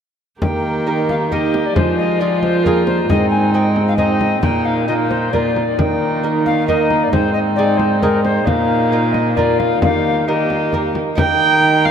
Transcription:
0.40 D#3 A#3 G4 G5, frame drum
0.87 D#4 G4 A#4
1.09 F5, frame drum
1.31 A#3 D#4 G4 A#4 D#5, frame drum
1.54 frame drum
1.66 D5
1.76 F3 G#3 F4 C5, frame drum
1.98 D#5
2.19 C4 F4 G#4 D5
2.42 C5, frame drum
2.64 A#3 C4 F4 G#4 A#4, frame drum
2.87 C5, frame drum
3.08 G#2 C4 D#4 D#5, frame drum
3.30 G#5
3.53 C4 D#4 G#4 G5 G#5
3.76 frame drum
3.87 F5
3.97 C4 D#4 G#4 D#5, frame drum
4.21 frame drum
4.41 A#2 A#3 D#4 G5, frame drum
4.65 F5
4.88 A#3 D#4 F4 D#5
5.10 C5, frame drum
5.32 A#3 F4 A#4 D5, frame drum
5.56 frame drum
5.78 D#3 A#3 D#4 G5, frame drum
6.23 A#3 D#4 A#4
6.46 F5, frame drum
6.67 A#3 D#4 A#4 D#5, frame drum
6.91 frame drum
7.03 D5
7.12 G#2 C4 D#4 C5, frame drum
7.33 D#5
7.56 C4 D#4 G#4 D5
7.78 C5, frame drum
8.01 C4 D#4 G#4 A#4, frame drum
8.24 C5, frame drum
8.46 A#2 A#3 D#4 F5, frame drum
8.92 A#3 D#4 F4
9.12 D#5, frame drum
9.35 A#3 F4 A#4 D5, frame drum
9.59 F5, frame drum
9.81 D#3 A#3 G4 F5, frame drum
10.27 A#3 G4 A#4 D#5
10.50 frame drum
10.73 A#3 G4 A#4, frame drum
10.95 frame drum
11.15 D#3 D#4 G4 A#4 G5, frame drum
11.85 F5, frame drum

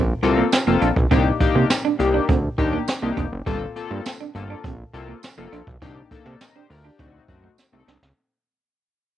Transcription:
Already playing: A#1
0.22 C2 A#3 C4 F4 A4, muted clean electric guitar stroke, closed hi-hat
0.38 A#3
0.52 muted clean electric guitar stroke, snare, closed hi-hat, tambourine
0.67 F1 A#3 C4 F4 A4, closed hi-hat
0.81 A#1 D4, closed hi-hat
0.96 B1, kick
1.11 C2 A#3 C4 D4 D#4 G4, kick, closed hi-hat
1.40 A#3 D4 D#4 G4, muted clean electric guitar stroke, kick, closed hi-hat
1.55 C3 A#3
1.70 snare, closed hi-hat, tambourine
1.85 D4
1.99 C2 A#3 D4 D#4 G4, muted clean electric guitar stroke, closed hi-hat
2.14 D4
2.29 D2 C4, kick, closed hi-hat
2.58 D#2 A#3 D4 D#4 G4, muted clean electric guitar stroke, kick, closed hi-hat
2.73 A#3
2.88 muted clean electric guitar stroke, snare, closed hi-hat, tambourine
3.02 C2 A#3 D4 D#4 G4
3.17 F1 D4, kick, closed hi-hat
3.32 F#1
3.46 G1 G3 A#3 C4 F4 A4, kick, closed hi-hat
3.76 A#3 C4 F4 A4, muted clean electric guitar stroke, closed hi-hat
3.91 G2 A#3
4.06 snare, closed hi-hat, tambourine
4.20 D4
4.35 G1 A#3 C4 F4 A4, muted clean electric guitar stroke, closed hi-hat
4.50 D4
4.64 A#1 C4, kick, closed hi-hat
4.94 C2 A#3 C4 F4 A4, muted clean electric guitar stroke, closed hi-hat
5.08 A#3
5.23 muted clean electric guitar stroke, snare, closed hi-hat, tambourine
5.37 F1 A#3 C4 F4 A4
5.52 A#1 D4, closed hi-hat
5.67 B1, kick
5.82 C2 A#3 C4 D4 D#4 G4, kick, closed hi-hat
6.11 A#3 D4 D#4 A4, muted clean electric guitar stroke, kick, closed hi-hat
6.26 C3 A#3
6.41 A#4 D#5, snare, closed hi-hat, tambourine
6.55 D4 G4 C5
6.70 D2 F4 A#4, muted clean electric guitar stroke, open hi-hat
6.85 D4 G4
6.99 D2 A3 C4 D#4 F#4, kick, closed hi-hat
7.29 F#2 A3 C4 D#4 F#4, muted clean electric guitar stroke, kick, closed hi-hat
7.44 A3
7.58 muted clean electric guitar stroke, snare, tambourine
7.72 C2 A3 C4 D#4 A4
7.88 C2 D4, snare
8.02 C#2, snare

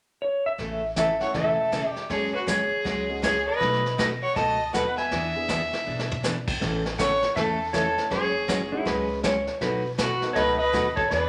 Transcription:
0.22 C#5
0.46 E5
0.58 A1 C#3 E3 A3 C#4 A4, brush sweep, kick, snare
0.96 C#3 E3 A3 C#4 A4 E5, kick, snare, hi-hat pedal
1.20 A3 C#4 E4 A4 C#5 F#5, snare
1.34 E1 C#3 E3 A3 C#4 A4 E5, brush sweep, kick, snare
1.72 C#3 E3 A3 C#4 A4, kick, snare, hi-hat pedal
1.88 G4
1.92 D5
1.96 snare
2.09 F#1 F#3 G#3 C#4 G#4 C#5, brush sweep, kick, snare
2.34 F#4 B4
2.47 F#3 G#3 C#4 G#4 C#5, kick, snare, hi-hat pedal
2.85 C#2 F#3 G#3 C#4 G#4 C#5, brush sweep, kick, snare
3.09 G#3 C#4 F#4 G#4
3.22 F#3 G#3 C#4 G#4 C#5, kick, snare, hi-hat pedal
3.48 B4 D#5
3.60 B1 B2 F#3 A3 D#4 F#4, brush sweep, kick, snare
3.74 snare
3.86 snare
3.98 B2 F#3 A3 D#4 F#4 B4 D#5, kick, snare, hi-hat pedal
4.23 C#5 F#5
4.35 C#2 B2 F#3 A3 D#4 F#4 D#5 A5, brush sweep, kick, snare
4.73 D#2 B2 F#3 A3 B3 D#4 F#4 A4 B4 F#5, kick, snare, hi-hat pedal
4.98 E5 G#5, snare
5.11 E2 E3 B3 D4 G#4, brush sweep, kick, snare
5.35 B3 D4 E4 G#4
5.48 E3 B3 D4 G#4, kick, snare, hi-hat pedal
5.73 snare
5.86 B1 E3 B3 D4 G#4
5.99 snare
6.11 floor tom
6.23 E3 B3 D4 G#4, snare, hi-hat pedal
6.48 kick, crash
6.60 A1 C#3 E3 A3 C#4 A4, brush sweep, kick, snare
6.86 snare
6.98 C#3 E3 A3 C#4 A4 C#5 F#5, kick, snare, hi-hat pedal
7.23 snare
7.36 E2 C#3 E3 A3 C#4 A4 E5, brush sweep, kick, snare
7.73 C#3 E3 A3 C#4 E4 A4 C#5, kick, snare, hi-hat pedal
7.98 snare
8.10 F#1 F#3 G#3 C#4 G#4 C#5, brush sweep, kick, snare
8.48 F#3 G#3 C#4 G#4 C#5, kick, snare, hi-hat pedal
8.72 G#3 C#4 E4 F#4 G#4
8.85 C#2 F#3 G#3 C#4 G#4 B4 C#5, brush sweep, kick, snare
9.23 F#3 G#3 C#4 G#4 C#5, kick, snare, hi-hat pedal
9.47 snare
9.61 B1 B2 F#3 A3 D#4 F#4 B4, brush sweep, kick, snare
9.98 B2 F#3 A3 D#4 F#4 B4, kick, snare, hi-hat pedal
10.22 B3 D#4 F#4 A4, snare
10.33 C#2 B2 F#3 A3 D#4 F#4 A4 B4 C#5 D#5, brush sweep, kick, snare
10.58 B4 D#5
10.73 D#2 B2 F#3 A3 D#4 F#4, kick, snare, hi-hat pedal
10.96 A4 C#5, kick
11.09 E2 E3 B3 D4 G#4 B4 D5, brush sweep, kick, snare

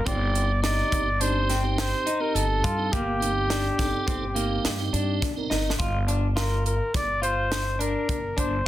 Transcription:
0.05 G1 C4 D#4 G4 D5, kick, closed hi-hat
0.35 closed hi-hat
0.62 C4 D#4 G4 D5, snare, closed hi-hat
0.92 G1, kick, closed hi-hat
1.20 C4 D4 D#4 G4 C5, closed hi-hat
1.49 C4, snare, closed hi-hat
1.63 C4 D#4 G4
1.78 C5, snare, closed hi-hat
2.06 D#4, closed hi-hat
2.20 C4 D#4 G4 A#4
2.35 G1 A4, closed hi-hat
2.64 G2 F4, kick, closed hi-hat
2.77 C4 D#4 G4
2.92 G1 A#3 G4, kick, closed hi-hat
3.20 C4 D#4 G4, closed hi-hat
3.50 D4, snare, closed hi-hat
3.78 G1 C4 D#4 A4, kick, snare, closed hi-hat
4.07 G1 C4, kick, closed hi-hat
4.35 A#3 C4 D#4 G4, closed hi-hat
4.65 G2, snare, closed hi-hat
4.78 C4 D#4 G4
4.93 G2 D4, closed hi-hat
5.22 G1, kick, snare, closed hi-hat
5.36 C4 D#4 A#4
5.50 G1 D#4, snare
5.70 snare
5.79 G1 F4, kick, closed hi-hat
6.07 D4, closed hi-hat
6.36 F4 A#4, snare, closed hi-hat
6.66 A#4, closed hi-hat
6.94 G1 D5, kick, snare, closed hi-hat
7.22 F4 C5, closed hi-hat
7.52 snare, closed hi-hat
7.79 D4 A#4, closed hi-hat
8.09 G1, kick, closed hi-hat
8.37 G1 D4 C5, kick, closed hi-hat

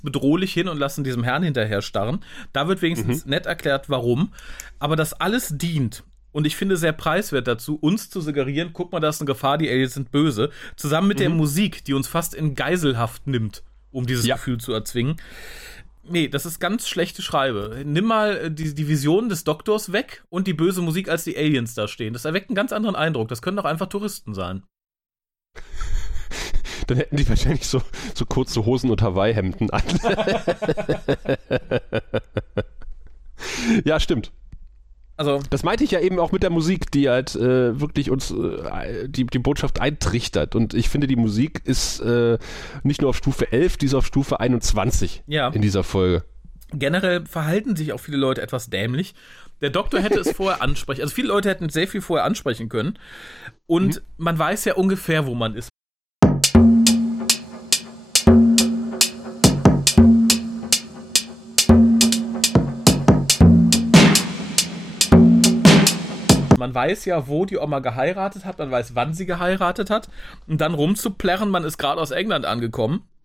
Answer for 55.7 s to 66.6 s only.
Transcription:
56.22 kick
56.44 closed hi-hat
56.55 high conga
56.87 closed hi-hat
57.30 closed hi-hat
57.72 closed hi-hat
58.15 closed hi-hat
58.27 high conga
58.58 closed hi-hat
59.01 closed hi-hat
59.44 kick, closed hi-hat
59.65 kick
59.87 closed hi-hat
59.98 high conga
60.30 closed hi-hat
60.72 closed hi-hat
61.15 closed hi-hat
61.58 closed hi-hat
61.69 high conga
62.01 closed hi-hat
62.12 closed hi-hat
62.44 closed hi-hat
62.55 kick
62.87 kick, closed hi-hat
63.08 kick
63.30 closed hi-hat
63.41 high conga, low conga
63.72 closed hi-hat
63.94 snare
64.15 closed hi-hat
64.58 closed hi-hat
65.01 closed hi-hat
65.12 high conga, low conga
65.44 closed hi-hat
65.65 snare
65.87 closed hi-hat
66.29 kick, closed hi-hat
66.51 kick

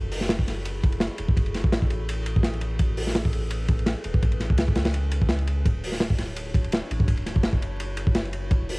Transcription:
Already playing: F#1 E4 F#4 G#4 A4
0.12 open hi-hat
0.21 snare
0.29 snare, ride
0.39 kick
0.47 snare, ride
0.65 ride
0.84 kick, ride
0.92 ride
1.00 snare, ride
1.18 E1, ride
1.29 kick
1.37 F#1, kick, ride
1.46 ride
1.54 snare, ride
1.64 A1, kick
1.72 snare, ride
1.82 kick
1.90 ride
2.09 ride
2.26 ride
2.36 kick
2.43 snare, ride
2.53 ride
2.61 ride
2.79 A1 C#4 B4, kick, ride
2.97 open hi-hat
3.07 snare
3.15 snare, ride
3.25 kick
3.33 ride
3.50 ride
3.68 kick, ride
3.79 ride
3.86 snare, ride
4.04 E1, ride
4.14 kick
4.22 A1, kick, ride
4.32 ride
4.40 snare, ride
4.50 C#2, kick
4.58 snare, ride
4.68 kick
4.75 snare, ride
4.85 snare, ride
4.94 ride
5.11 ride
5.22 kick
5.29 snare, ride
5.39 ride
5.47 ride
5.65 D1 D4 E4 F#4 C#5, kick, ride
5.84 open hi-hat
5.92 snare
6.00 snare, ride
6.10 kick
6.18 snare, ride
6.36 ride
6.54 kick, ride
6.64 ride
6.72 snare, ride
6.90 A1, ride
7.00 kick
7.08 D1, kick, ride
7.17 ride
7.26 snare, ride
7.36 F#1, kick
7.43 snare, ride
7.53 kick
7.62 ride
7.80 ride
7.97 ride
8.07 kick
8.15 snare, ride
8.25 ride
8.33 ride
8.51 E1 A4 D5, kick, ride
8.69 open hi-hat

